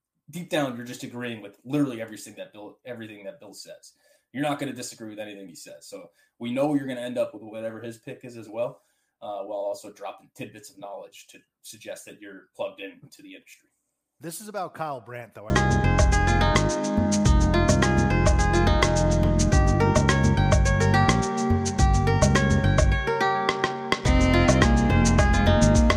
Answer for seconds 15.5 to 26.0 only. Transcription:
Already playing: fretless electric bass C2, ambient pad D#3 G#3 C4 F4, kora D#4 F4 G4
15.56 kora G#4, cross-stick, shaker
15.71 djembe bass, shaker
15.83 fretless electric bass F1, kora C5, djembe tone
15.99 kick, low woodblock, shaker
16.12 kora G#4, shaker
16.27 kora F4, djembe tone, shaker
16.41 kora D#4, djembe slap
16.55 fretless electric bass G#1, cross-stick, shaker
16.69 shaker
16.84 shaker
16.97 djembe tone, djembe bass
17.12 shaker
17.25 fretless electric bass F1, ambient pad A#3, kora D#4, kick, shaker
17.41 djembe tone, shaker
17.54 kora F4
17.69 fretless electric bass C2, djembe slap, djembe bass, low woodblock, shaker
17.82 kora G#4, cross-stick, shaker
17.97 djembe bass, shaker
18.10 fretless electric bass F1, kora C5
18.26 kick, low woodblock, shaker
18.39 kora G#4, shaker
18.53 kora F4, shaker
18.67 kora D#4, kick, djembe slap, djembe tone
18.82 fretless electric bass F1, cross-stick, djembe slap, shaker
18.96 shaker
19.11 shaker
19.23 djembe slap, djembe tone
19.39 shaker
19.52 fretless electric bass G1, ambient pad C#3 G3 A#3 G4, kora G4, kick, shaker
19.67 djembe tone, shaker
19.80 kora A#4
19.96 fretless electric bass C#2, djembe slap, djembe bass, low woodblock, shaker
20.09 kora C#5, cross-stick, shaker
20.24 djembe bass, shaker
20.37 fretless electric bass G1, kora G5, djembe tone
20.52 kick, low woodblock, shaker
20.65 kora C#5, shaker
20.80 kora A#4, djembe tone, shaker
20.94 kora G4, djembe slap
21.08 fretless electric bass A#1, cross-stick, shaker
21.23 shaker
21.38 shaker
21.50 djembe tone, djembe bass
21.66 shaker
21.79 fretless electric bass G1, kora G4, kick, shaker
21.94 djembe tone, shaker
22.07 kora A#4
22.22 fretless electric bass C#2, djembe slap, djembe bass, low woodblock, shaker
22.35 kora C#5, cross-stick, shaker
22.50 djembe slap, djembe bass, shaker
22.64 fretless electric bass G1, kora G5, djembe tone
22.78 kick, low woodblock, shaker
22.92 kora C#5
23.07 kora A#4
23.21 kora G4
23.49 cross-stick
23.64 cross-stick
23.92 cross-stick
24.05 fretless electric bass F1, ambient pad D#3 G#3 C4 F4, cello C4, kora D#4, kick, shaker
24.20 djembe tone, shaker
24.34 kora F4
24.48 fretless electric bass C2, djembe slap, low woodblock, shaker
24.61 cello A#3, kora G#4, kick, cross-stick, shaker
24.77 shaker
24.89 fretless electric bass F1, kora C5, djembe bass
25.05 shaker
25.17 cello G#3, kora G#4, kick, low woodblock, shaker
25.33 kora F4, djembe tone, shaker
25.46 cello A#3, kora D#4, djembe slap, djembe bass
25.62 fretless electric bass G#1, shaker
25.75 kick, shaker
25.90 cross-stick, djembe tone, djembe bass, low woodblock, shaker

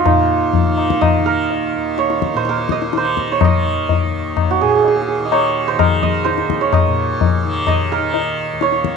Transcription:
Already playing: tanpura D#2 D#3
0.00 santur F4
0.05 tanpura A#2, santur D#4, tabla na, tabla ge
0.53 tabla tin, tabla ge
0.63 tanpura D#3
0.78 tabla na
0.90 tabla ke
1.01 santur D#5, tabla na, tabla ge
1.19 tanpura D#3
1.26 santur A#4
1.51 tabla tin
1.76 tanpura D#2
1.98 santur C#5, tabla te
2.10 tabla te
2.22 tabla ke
2.34 tanpura A#2, santur C5, tabla te
2.45 santur A#4, tabla te
2.58 tabla te
2.69 santur D#5, tabla ke
2.82 tabla te
2.92 tanpura D#3, tabla te
2.97 santur C5
3.05 tabla te
3.17 tabla ke
3.28 santur C#5, tabla te
3.41 santur D#5, tabla na, tabla ge
3.48 tanpura D#3
3.89 tabla tin, tabla ge
4.05 tanpura D#2
4.37 tabla na, tabla ge
4.51 santur F#4
4.61 tanpura A#2, santur G#4
4.69 santur G#4
4.75 santur G#4
4.83 santur G#4, tabla tin
4.88 santur G#4
4.95 santur G#4
5.01 santur G#4
5.08 santur G#4
5.19 tanpura D#3
5.25 santur D#5
5.32 santur C#5, tabla na
5.68 santur C5
5.73 tanpura D#3
5.79 santur A#4, tabla na, tabla ge
6.03 santur D#5, tabla ge
6.25 santur C5, tabla te
6.29 tanpura D#2
6.38 tabla te
6.50 tabla ke
6.61 santur C#5, tabla te
6.73 santur D#5, tabla na, tabla ge
6.87 tanpura A#2
7.21 tabla tin, tabla ge
7.43 tanpura D#3
7.67 santur D#5, tabla na, tabla ge
7.92 santur A#4
7.98 tanpura D#3
8.14 tabla tin
8.53 tanpura D#2
8.61 santur C#5, tabla te
8.72 tabla te
8.84 tabla ke

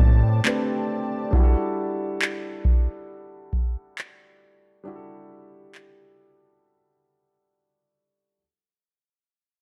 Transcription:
Already playing: analog synth bass A2, grand piano A3 C4 D4 G4 B4, analog synth pad C4 G4 D5 A5
0.00 kick
0.44 grand piano A3 C4 D4 G4 B4, clap
1.31 grand piano G3 D4 E4, kick
1.35 grand piano F#4 G4
1.43 grand piano A4
2.22 clap
2.65 kick
3.53 kick
3.98 clap
4.84 grand piano G3 D4 E4
4.88 grand piano F#4 G4
4.96 grand piano A4
5.75 clap

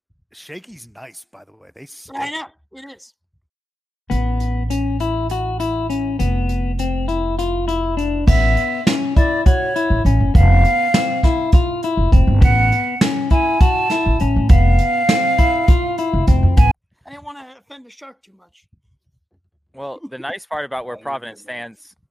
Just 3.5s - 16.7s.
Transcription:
4.10 upright bass A1, clean electric guitar B3, closed hi-hat
4.40 closed hi-hat
4.70 clean electric guitar C#4, closed hi-hat
5.00 clean electric guitar E4, closed hi-hat
5.30 clean electric guitar F#4, closed hi-hat
5.60 clean electric guitar E4, closed hi-hat
5.90 clean electric guitar C#4, closed hi-hat
6.19 upright bass F1, clean electric guitar B3, closed hi-hat
6.49 closed hi-hat
6.79 clean electric guitar C4, closed hi-hat
7.08 clean electric guitar E4, closed hi-hat
7.39 clean electric guitar F4, closed hi-hat
7.68 clean electric guitar E4, closed hi-hat
7.97 clean electric guitar D4, closed hi-hat
8.27 upright bass A1, clean electric guitar B3, flute E5, kick, crash
8.57 closed hi-hat
8.87 clean electric guitar C#4, snare, closed hi-hat
9.16 clean electric guitar E4, flute D5, kick, closed hi-hat
9.45 clean electric guitar F#4, flute C#5, kick, closed hi-hat
9.76 clean electric guitar E4, closed hi-hat
9.90 upright bass A1
10.05 upright bass A1, clean electric guitar C#4, closed hi-hat
10.20 upright bass F#1
10.35 upright bass F1, clean electric guitar B3, flute F5, kick, closed hi-hat
10.65 closed hi-hat
10.94 clean electric guitar C4, snare, closed hi-hat
11.23 clean electric guitar E4, kick, snare, closed hi-hat
11.52 clean electric guitar F4, kick, closed hi-hat
11.83 clean electric guitar E4, closed hi-hat
11.97 upright bass F1
12.12 upright bass F1, clean electric guitar C4, kick, closed hi-hat
12.27 upright bass G1
12.41 upright bass A1, clean electric guitar B3, flute F#5, kick, closed hi-hat
12.72 closed hi-hat
13.01 clean electric guitar C#4, snare, closed hi-hat
13.30 clean electric guitar E4, flute G#5, kick, closed hi-hat
13.60 clean electric guitar F#4, flute A5, kick, closed hi-hat
13.90 clean electric guitar E4, snare, closed hi-hat
14.06 upright bass A1
14.20 upright bass A1, clean electric guitar C#4, closed hi-hat
14.36 upright bass A2
14.49 upright bass F1, clean electric guitar B3, flute F5, kick, closed hi-hat
14.78 closed hi-hat
15.09 clean electric guitar C4, snare, closed hi-hat
15.38 clean electric guitar E4, kick, closed hi-hat
15.68 clean electric guitar F4, kick, closed hi-hat
15.98 clean electric guitar E4, closed hi-hat
16.13 upright bass F1
16.27 upright bass F1, clean electric guitar C4, kick, closed hi-hat
16.43 upright bass F2
16.57 upright bass A1, clean electric guitar B3, flute G#5, kick, closed hi-hat

